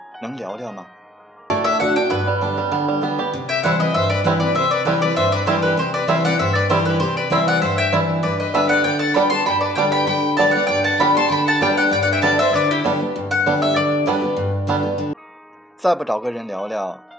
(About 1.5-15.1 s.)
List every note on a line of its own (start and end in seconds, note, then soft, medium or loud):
1.50 2.08 A2 medium
1.50 1.93 A3 medium
1.50 1.64 D4 medium
1.50 1.64 D5 medium
1.64 1.79 D4 medium
1.64 1.79 E5 loud
1.80 1.95 D3 medium
1.80 1.96 A3 medium
1.80 1.95 D4 medium
1.80 1.96 D4 medium
1.80 1.94 F#4 medium
1.80 1.95 F#5 medium
1.96 2.10 D4 medium
1.96 2.11 D4 medium
1.96 2.10 F#4 medium
1.96 2.10 G5 medium
2.10 2.69 G2 medium
2.10 2.54 B3 medium
2.10 2.39 B4 medium
2.27 2.57 G3 medium
2.41 2.56 D3 medium
2.41 2.57 G3 medium
2.41 2.57 B3 medium
2.41 2.85 D4 medium
2.41 2.56 G4 medium
2.57 2.87 G3 medium
2.57 2.72 B3 medium
2.57 2.71 G4 medium
2.72 3.00 D3 medium
2.72 3.02 B3 medium
2.89 3.31 G3 medium
3.01 3.17 D3 medium
3.01 3.18 G3 medium
3.01 3.18 B3 medium
3.01 3.33 B3 medium
3.01 3.17 G4 medium
3.18 3.33 B3 medium
3.18 3.32 G4 medium
3.18 3.33 G4 medium
3.33 3.92 C3 medium
3.49 3.63 E5 medium
3.49 3.63 G5 medium
3.63 3.79 E3 medium
3.63 3.79 G3 medium
3.63 3.71 G3 medium
3.63 3.79 C4 medium
3.63 3.71 C4 medium
3.63 3.78 E4 loud
3.63 3.72 E4 medium
3.63 3.79 C5 medium
3.63 3.79 F#5 medium
3.80 3.95 C4 medium
3.80 3.94 E4 medium
3.80 3.94 B4 medium
3.80 3.94 D#5 medium
3.94 4.53 G2 medium
3.94 4.09 C5 medium
3.94 4.10 E5 medium
4.10 4.24 B4 medium
4.10 4.24 D5 medium
4.24 4.40 E3 medium
4.24 4.40 G3 medium
4.24 4.33 G3 medium
4.24 4.40 C4 loud
4.24 4.33 C4 medium
4.24 4.38 E4 loud
4.24 4.33 E4 medium
4.24 4.40 G4 medium
4.24 4.39 B4 medium
4.39 4.55 C4 soft
4.39 4.54 E4 medium
4.39 4.55 B4 medium
4.39 4.55 D5 medium
4.55 5.13 C3 medium
4.55 4.71 C5 medium
4.55 4.71 E5 medium
4.71 4.85 B4 medium
4.71 4.85 D5 medium
4.85 5.01 E3 medium
4.85 5.01 G3 medium
4.85 4.93 G3 medium
4.85 5.02 C4 loud
4.85 4.94 C4 medium
4.85 5.00 E4 medium
4.85 4.94 E4 medium
4.85 5.01 G4 medium
4.85 5.01 B4 medium
5.01 5.17 C4 medium
5.01 5.16 E4 medium
5.01 5.16 B4 medium
5.01 5.16 D5 medium
5.16 5.75 G2 loud
5.16 5.31 C5 medium
5.16 5.32 E5 medium
5.32 5.46 B4 medium
5.32 5.47 D5 medium
5.46 5.76 E3 medium
5.46 5.76 G3 loud
5.46 5.54 G3 medium
5.46 5.77 C4 loud
5.46 5.55 C4 medium
5.46 5.55 E4 medium
5.46 5.77 E4 medium
5.46 5.62 G4 medium
5.46 5.62 C5 medium
5.62 5.77 G4 medium
5.62 5.77 B4 medium
5.77 6.36 C3 medium
5.77 5.92 G4 medium
5.77 5.93 C5 medium
5.94 6.08 B4 medium
5.94 6.08 D5 medium
6.08 6.23 E3 medium
6.08 6.24 G3 medium
6.08 6.16 G3 medium
6.08 6.24 C4 loud
6.08 6.16 C4 medium
6.08 6.16 E4 medium
6.08 6.23 E4 loud
6.08 6.23 C5 medium
6.08 6.24 E5 medium
6.24 6.40 C4 soft
6.24 6.39 E4 medium
6.24 6.38 D5 medium
6.24 6.39 F#5 loud
6.39 6.98 G2 medium
6.39 6.54 C5 medium
6.39 6.55 E5 medium
6.55 6.69 B4 medium
6.55 6.69 D5 medium
6.69 6.99 E3 medium
6.69 6.99 G3 medium
6.69 6.77 G3 medium
6.69 6.99 C4 medium
6.69 6.77 C4 medium
6.69 6.77 E4 medium
6.69 7.00 E4 loud
6.69 6.85 G4 medium
6.69 6.85 C5 medium
6.85 7.00 G4 medium
6.85 6.99 B4 medium
7.00 7.58 C3 medium
7.00 7.16 G4 medium
7.00 7.16 C5 medium
7.17 7.31 B4 medium
7.17 7.31 D5 medium
7.30 7.60 E3 loud
7.30 7.60 G3 medium
7.30 7.38 G3 medium
7.30 7.60 C4 loud
7.30 7.39 C4 medium
7.30 7.61 E4 loud
7.30 7.39 E4 medium
7.30 7.46 C5 medium
7.30 7.47 E5 medium
7.47 7.61 D5 medium
7.47 7.61 F#5 loud
7.61 8.20 G2 medium
7.61 7.76 C5 medium
7.61 7.77 E5 medium
7.77 7.91 E5 medium
7.77 7.87 G5 medium
7.93 8.22 E3 medium
7.93 8.00 G3 medium
7.93 8.22 G3 medium
7.93 8.00 C4 medium
7.93 8.22 C4 medium
7.93 8.00 E4 medium
7.93 8.22 E4 loud
8.23 8.81 G2 medium
8.23 8.38 B4 medium
8.23 8.39 D5 medium
8.39 8.53 B4 medium
8.39 8.54 D#5 medium
8.54 8.83 D3 medium
8.54 8.61 G3 medium
8.54 8.84 G3 medium
8.54 8.61 B3 medium
8.54 8.84 B3 loud
8.54 8.61 D4 medium
8.54 8.84 G4 medium
8.54 8.69 B4 medium
8.54 8.69 E5 medium
8.69 8.83 D5 medium
8.69 8.84 F#5 medium
8.84 9.14 D3 medium
8.84 9.00 D5 medium
8.84 8.99 G5 medium
8.99 9.15 F#5 medium
8.99 9.14 A5 medium
9.14 9.30 D3 medium
9.14 9.22 G3 medium
9.14 9.31 G3 loud
9.14 9.31 B3 loud
9.14 9.23 B3 medium
9.14 9.23 D4 medium
9.14 9.30 G4 loud
9.14 9.31 G5 medium
9.14 9.29 B5 medium
9.30 9.46 B3 medium
9.30 9.45 G4 medium
9.30 9.45 A5 medium
9.30 9.45 C6 loud
9.46 10.04 G2 medium
9.46 9.61 G5 medium
9.46 9.61 B5 medium
9.61 9.76 B4 medium
9.61 9.75 D5 medium
9.75 10.06 D3 medium
9.75 9.84 G3 medium
9.75 10.06 G3 loud
9.75 9.84 B3 medium
9.75 10.06 B3 loud
9.75 9.84 D4 medium
9.75 10.07 G4 loud
9.75 9.92 D5 medium
9.75 9.91 G5 medium
9.92 10.06 G5 medium
9.92 10.06 B5 loud
10.07 10.37 D3 medium
10.07 10.36 G5 medium
10.07 10.36 B5 medium
10.37 10.53 D3 medium
10.37 10.45 G3 medium
10.37 10.54 G3 medium
10.37 10.45 B3 medium
10.37 10.54 B3 loud
10.37 10.46 D4 medium
10.37 10.52 G4 medium
10.37 10.53 D5 medium
10.37 10.51 A5 medium
10.51 10.68 G4 medium
10.51 10.68 D5 medium
10.51 10.66 F#5 medium
10.56 10.69 B3 medium
10.67 11.27 G2 loud
10.67 10.84 D5 medium
10.67 10.83 G5 medium
10.84 10.98 F#5 medium
10.84 10.99 A5 medium
10.99 11.14 D3 medium
10.99 11.15 G3 medium
10.99 11.07 G3 medium
10.99 11.15 B3 loud
10.99 11.07 B3 medium
10.99 11.07 D4 medium
10.99 11.14 G4 loud
10.99 11.14 G5 medium
10.99 11.15 B5 medium
11.15 11.30 B3 medium
11.15 11.29 G4 medium
11.15 11.29 A5 loud
11.15 11.30 C6 loud
11.30 11.59 D3 medium
11.30 11.45 G5 medium
11.30 11.47 B5 medium
11.46 11.59 F#5 medium
11.46 11.61 A5 loud
11.61 11.90 D3 medium
11.61 11.90 G3 medium
11.61 11.68 G3 medium
11.61 11.90 B3 loud
11.61 11.69 B3 medium
11.61 11.69 D4 medium
11.61 11.90 G4 loud
11.61 11.75 D5 medium
11.61 11.77 G5 medium
11.76 11.90 D5 medium
11.76 11.91 F#5 medium
11.91 12.50 G2 medium
11.91 12.01 D5 medium
11.91 12.02 G5 medium
12.02 12.11 D5 medium
12.02 12.12 F#5 medium
12.13 12.22 E5 medium
12.13 12.22 G5 medium
12.22 12.37 D3 medium
12.22 12.38 G3 loud
12.22 12.30 G3 medium
12.22 12.38 B3 loud
12.22 12.30 B3 medium
12.22 12.30 D4 medium
12.22 12.37 G4 medium
12.22 12.37 D5 medium
12.22 12.38 A5 medium
12.38 12.53 B3 soft
12.38 12.52 G4 medium
12.38 12.53 C5 medium
12.38 12.53 E5 loud
12.53 12.83 D3 medium
12.53 12.68 B4 medium
12.53 12.70 D5 medium
12.69 12.82 E4 medium
12.69 12.79 G4 medium
12.84 12.99 D3 medium
12.84 12.91 G3 medium
12.84 13.00 G3 medium
12.84 13.00 B3 loud
12.84 12.91 B3 medium
12.84 12.92 D4 medium
12.84 12.99 G4 medium
13.00 13.15 B3 medium
13.00 13.14 G4 medium
13.16 13.73 G2 loud
13.31 13.59 F#5 medium
13.46 13.75 D3 medium
13.46 13.53 G3 medium
13.46 13.75 G3 medium
13.46 13.53 B3 medium
13.46 13.75 B3 medium
13.46 13.53 D4 medium
13.46 13.76 G4 loud
13.62 13.76 E5 medium
13.76 14.04 D3 medium
13.76 14.05 D5 medium
14.06 14.21 D3 medium
14.06 14.22 G3 loud
14.06 14.14 G3 medium
14.06 14.22 B3 loud
14.06 14.14 B3 medium
14.06 14.14 D4 medium
14.06 14.21 G4 medium
14.06 14.50 B4 medium
14.22 14.37 B3 medium
14.22 14.36 G4 medium
14.37 14.95 G2 loud
14.67 14.83 D3 medium
14.67 14.83 G3 medium
14.67 14.76 G3 medium
14.67 14.84 B3 medium
14.67 14.76 B3 medium
14.67 14.76 D4 medium
14.67 14.82 G4 medium
14.83 14.99 B3 medium
14.83 14.98 G4 medium
14.98 15.13 D3 medium